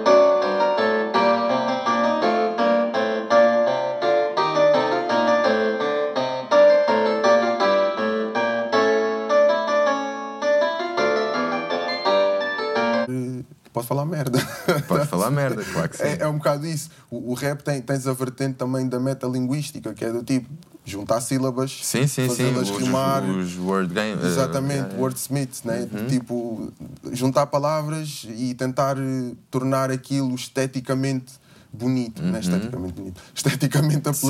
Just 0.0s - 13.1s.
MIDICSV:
0, 0, Header, 1, 2, 480
1, 0, Start_track
1, 0, Tempo, 717703
1, 37, Time_signature, 6, 3, 24, 8
1, 4837, Tempo, 748130
1, 7237, Tempo, 716846
1, 8641, End_track
2, 0, Start_track
2, 0, Title_t, "Harpsichord"
2, 0, Program_c, 0, 6
2, 40, Note_on_c, 0, 54, 78
2, 40, Note_on_c, 0, 62, 76
2, 40, Note_on_c, 0, 74, 97
2, 41, Note_on_c, 0, 42, 80
2, 186, Note_off_c, 0, 74, 0
2, 187, Note_off_c, 0, 42, 0
2, 280, Note_on_c, 0, 43, 71
2, 281, Note_on_c, 0, 72, 85
2, 393, Note_off_c, 0, 72, 0
2, 400, Note_on_c, 0, 70, 80
2, 426, Note_off_c, 0, 43, 0
2, 513, Note_off_c, 0, 70, 0
2, 519, Note_on_c, 0, 45, 68
2, 521, Note_on_c, 0, 69, 86
2, 666, Note_off_c, 0, 45, 0
2, 668, Note_off_c, 0, 69, 0
2, 734, Note_off_c, 0, 54, 0
2, 734, Note_off_c, 0, 62, 0
2, 763, Note_on_c, 0, 55, 70
2, 763, Note_on_c, 0, 67, 80
2, 764, Note_on_c, 0, 58, 65
2, 765, Note_on_c, 0, 46, 78
2, 911, Note_off_c, 0, 46, 0
2, 1000, Note_on_c, 0, 48, 67
2, 1110, Note_off_c, 0, 58, 0
2, 1124, Note_on_c, 0, 60, 66
2, 1148, Note_off_c, 0, 48, 0
2, 1237, Note_off_c, 0, 60, 0
2, 1244, Note_on_c, 0, 62, 60
2, 1245, Note_on_c, 0, 46, 60
2, 1357, Note_off_c, 0, 62, 0
2, 1363, Note_on_c, 0, 63, 64
2, 1392, Note_off_c, 0, 46, 0
2, 1461, Note_off_c, 0, 55, 0
2, 1461, Note_off_c, 0, 67, 0
2, 1478, Note_off_c, 0, 63, 0
2, 1484, Note_on_c, 0, 41, 60
2, 1486, Note_on_c, 0, 57, 72
2, 1486, Note_on_c, 0, 65, 68
2, 1633, Note_off_c, 0, 41, 0
2, 1634, Note_off_c, 0, 57, 0
2, 1726, Note_on_c, 0, 43, 56
2, 1727, Note_on_c, 0, 58, 66
2, 1875, Note_off_c, 0, 43, 0
2, 1875, Note_off_c, 0, 58, 0
2, 1966, Note_on_c, 0, 45, 57
2, 1967, Note_on_c, 0, 60, 63
2, 2115, Note_off_c, 0, 45, 0
2, 2115, Note_off_c, 0, 60, 0
2, 2187, Note_off_c, 0, 65, 0
2, 2211, Note_on_c, 0, 46, 61
2, 2211, Note_on_c, 0, 62, 73
2, 2212, Note_on_c, 0, 65, 64
2, 2358, Note_off_c, 0, 46, 0
2, 2452, Note_on_c, 0, 48, 61
2, 2598, Note_off_c, 0, 48, 0
2, 2674, Note_off_c, 0, 62, 0
2, 2680, Note_off_c, 0, 65, 0
2, 2688, Note_on_c, 0, 65, 63
2, 2689, Note_on_c, 0, 50, 52
2, 2835, Note_off_c, 0, 65, 0
2, 2836, Note_off_c, 0, 50, 0
2, 2922, Note_on_c, 0, 51, 72
2, 2924, Note_on_c, 0, 63, 69
2, 2924, Note_on_c, 0, 67, 78
2, 3040, Note_off_c, 0, 63, 0
2, 3044, Note_on_c, 0, 62, 57
2, 3071, Note_off_c, 0, 51, 0
2, 3072, Note_off_c, 0, 67, 0
2, 3160, Note_off_c, 0, 62, 0
2, 3169, Note_on_c, 0, 48, 54
2, 3170, Note_on_c, 0, 63, 55
2, 3170, Note_on_c, 0, 69, 71
2, 3282, Note_off_c, 0, 63, 0
2, 3287, Note_on_c, 0, 65, 60
2, 3315, Note_off_c, 0, 48, 0
2, 3315, Note_off_c, 0, 69, 0
2, 3401, Note_off_c, 0, 65, 0
2, 3407, Note_on_c, 0, 46, 62
2, 3407, Note_on_c, 0, 63, 60
2, 3407, Note_on_c, 0, 70, 76
2, 3520, Note_off_c, 0, 63, 0
2, 3526, Note_on_c, 0, 62, 56
2, 3553, Note_off_c, 0, 46, 0
2, 3553, Note_off_c, 0, 70, 0
2, 3639, Note_off_c, 0, 62, 0
2, 3639, Note_on_c, 0, 72, 75
2, 3640, Note_on_c, 0, 45, 65
2, 3640, Note_on_c, 0, 60, 67
2, 3788, Note_off_c, 0, 45, 0
2, 3881, Note_on_c, 0, 50, 67
2, 4028, Note_off_c, 0, 50, 0
2, 4102, Note_off_c, 0, 72, 0
2, 4119, Note_on_c, 0, 48, 67
2, 4121, Note_on_c, 0, 75, 68
2, 4267, Note_off_c, 0, 48, 0
2, 4268, Note_off_c, 0, 75, 0
2, 4335, Note_off_c, 0, 60, 0
2, 4356, Note_on_c, 0, 70, 84
2, 4357, Note_on_c, 0, 43, 69
2, 4357, Note_on_c, 0, 62, 79
2, 4473, Note_off_c, 0, 70, 0
2, 4479, Note_on_c, 0, 72, 68
2, 4506, Note_off_c, 0, 43, 0
2, 4592, Note_off_c, 0, 72, 0
2, 4600, Note_on_c, 0, 70, 72
2, 4600, Note_on_c, 0, 72, 78
2, 4601, Note_on_c, 0, 45, 68
2, 4715, Note_off_c, 0, 70, 0
2, 4720, Note_on_c, 0, 69, 69
2, 4749, Note_off_c, 0, 45, 0
2, 4749, Note_off_c, 0, 72, 0
2, 4836, Note_off_c, 0, 69, 0
2, 4841, Note_on_c, 0, 46, 66
2, 4841, Note_on_c, 0, 67, 66
2, 4842, Note_on_c, 0, 74, 74
2, 4952, Note_off_c, 0, 67, 0
2, 4958, Note_on_c, 0, 65, 65
2, 4985, Note_off_c, 0, 46, 0
2, 4986, Note_off_c, 0, 74, 0
2, 5051, Note_off_c, 0, 62, 0
2, 5070, Note_off_c, 0, 65, 0
2, 5073, Note_on_c, 0, 64, 71
2, 5073, Note_on_c, 0, 67, 72
2, 5074, Note_on_c, 0, 76, 76
2, 5075, Note_on_c, 0, 43, 69
2, 5221, Note_off_c, 0, 43, 0
2, 5314, Note_on_c, 0, 45, 69
2, 5461, Note_off_c, 0, 45, 0
2, 5537, Note_off_c, 0, 76, 0
2, 5554, Note_on_c, 0, 46, 54
2, 5554, Note_on_c, 0, 79, 67
2, 5703, Note_off_c, 0, 46, 0
2, 5703, Note_off_c, 0, 79, 0
2, 5771, Note_off_c, 0, 64, 0
2, 5771, Note_off_c, 0, 67, 0
2, 5795, Note_on_c, 0, 76, 68
2, 5796, Note_on_c, 0, 45, 66
2, 5796, Note_on_c, 0, 61, 66
2, 5796, Note_on_c, 0, 69, 66
2, 6148, Note_off_c, 0, 61, 0
2, 6161, Note_on_c, 0, 62, 51
2, 6276, Note_off_c, 0, 62, 0
2, 6286, Note_on_c, 0, 64, 59
2, 6399, Note_off_c, 0, 64, 0
2, 6405, Note_on_c, 0, 62, 53
2, 6518, Note_off_c, 0, 62, 0
2, 6525, Note_on_c, 0, 61, 59
2, 6871, Note_off_c, 0, 61, 0
2, 6882, Note_on_c, 0, 62, 53
2, 6975, Note_off_c, 0, 45, 0
2, 6975, Note_off_c, 0, 69, 0
2, 6975, Note_off_c, 0, 76, 0
2, 6997, Note_off_c, 0, 62, 0
2, 7006, Note_on_c, 0, 64, 45
2, 7119, Note_off_c, 0, 64, 0
2, 7122, Note_on_c, 0, 65, 51
2, 7230, Note_off_c, 0, 65, 0
2, 7238, Note_on_c, 0, 38, 69
2, 7238, Note_on_c, 0, 65, 62
2, 7239, Note_on_c, 0, 62, 63
2, 7239, Note_on_c, 0, 77, 60
2, 7357, Note_off_c, 0, 77, 0
2, 7362, Note_on_c, 0, 76, 54
2, 7389, Note_off_c, 0, 38, 0
2, 7479, Note_off_c, 0, 76, 0
2, 7482, Note_on_c, 0, 77, 57
2, 7483, Note_on_c, 0, 40, 63
2, 7600, Note_off_c, 0, 77, 0
2, 7604, Note_on_c, 0, 79, 52
2, 7633, Note_off_c, 0, 40, 0
2, 7720, Note_off_c, 0, 79, 0
2, 7725, Note_on_c, 0, 41, 63
2, 7727, Note_on_c, 0, 81, 58
2, 7841, Note_off_c, 0, 81, 0
2, 7846, Note_on_c, 0, 84, 60
2, 7873, Note_off_c, 0, 41, 0
2, 7941, Note_off_c, 0, 65, 0
2, 7959, Note_on_c, 0, 82, 64
2, 7960, Note_off_c, 0, 84, 0
2, 7961, Note_on_c, 0, 43, 73
2, 7961, Note_on_c, 0, 67, 58
2, 8108, Note_off_c, 0, 82, 0
2, 8198, Note_on_c, 0, 81, 62
2, 8308, Note_off_c, 0, 67, 0
2, 8316, Note_on_c, 0, 69, 59
2, 8346, Note_off_c, 0, 81, 0
2, 8423, Note_off_c, 0, 43, 0
2, 8430, Note_on_c, 0, 46, 59
2, 8431, Note_on_c, 0, 70, 57
2, 8432, Note_on_c, 0, 79, 53
2, 8433, Note_off_c, 0, 69, 0
2, 8550, Note_off_c, 0, 70, 0
2, 8551, Note_on_c, 0, 72, 63
2, 8581, Note_off_c, 0, 46, 0
2, 8582, Note_off_c, 0, 79, 0
2, 8641, Note_off_c, 0, 62, 0
2, 8641, Note_off_c, 0, 72, 0
2, 8641, End_track
0, 0, End_of_file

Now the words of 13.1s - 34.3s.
eh, Posso falar merda. Podes falar merda, claro que sim. É, é um bocado isso. O, o rap tem, tens a vertente também da metalinguística, que é do tipo juntar sílabas, Sim, sim, sim. fazê-las Os, rimar. os word game. uh, Exatamente, yeah. wordsmiths, né? Uhum. Tipo, juntar palavras e tentar eh, tornar aquilo esteticamente bonito, não é esteticamente bonito, esteticamente apelativo.